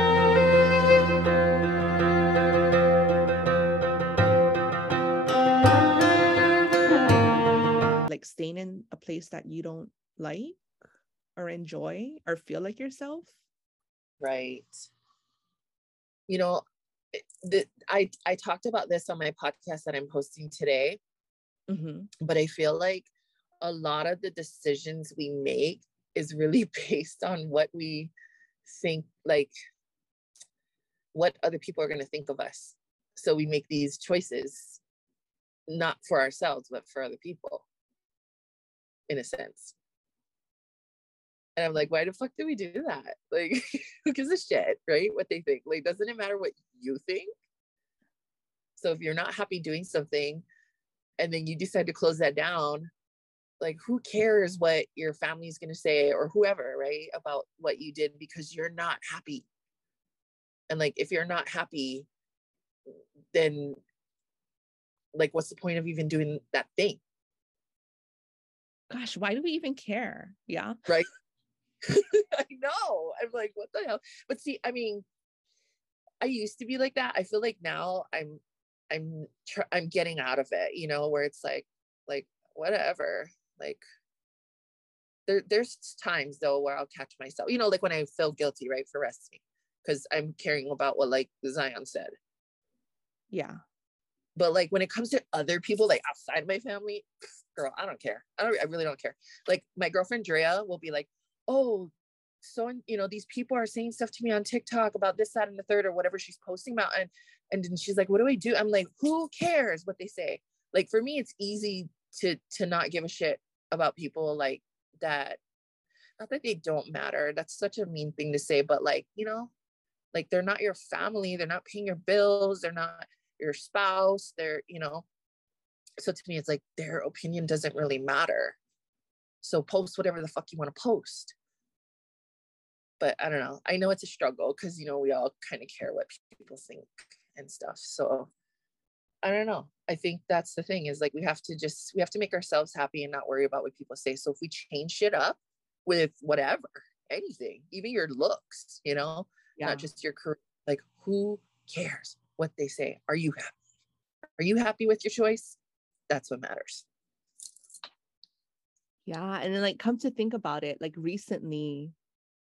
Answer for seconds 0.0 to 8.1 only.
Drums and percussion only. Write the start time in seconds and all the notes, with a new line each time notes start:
4.18 frame drum
4.55 frame drum
4.90 frame drum
5.64 frame drum
6.37 frame drum
6.72 frame drum
7.09 frame drum
7.45 frame drum
7.82 frame drum